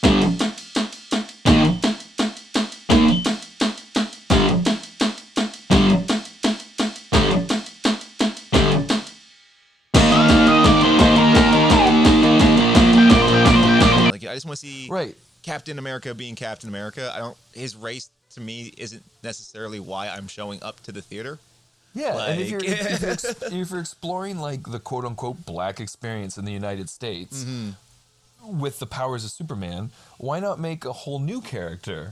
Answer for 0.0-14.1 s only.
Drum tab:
CC |--------|--------|--------|--------|
RD |xxxxxxxx|xxxxxxxx|xxxxxxxx|xxxxxxxx|
SD |o-o-o-o-|o-o-o-o-|o-o-o-o-|o-o-o-o-|
BD |o-------|o-------|o-------|o-------|

CC |--------|--------|--------|x-------|
RD |xxxxxxxx|xxxxxxxx|xxxx----|xxxxxxxx|
SD |o-o-o-o-|o-o-o-o-|o-o-----|o-o-o-o-|
BD |o-------|o-------|o-------|o-o-o-o-|

CC |--------|--------|
RD |xxxxxxxx|xxxxxxxx|
SD |o-o-o-o-|o-o-o-o-|
BD |o-o-o-o-|o-o-o-o-|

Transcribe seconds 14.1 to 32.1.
Like I just want to see Right. Captain America being Captain America. I don't. His race to me isn't necessarily why I'm showing up to the theater. Yeah, and if you're, if, if you're exploring like the quote unquote black experience in the United States Mm-hmm. With the powers of Superman, why not make a whole new character?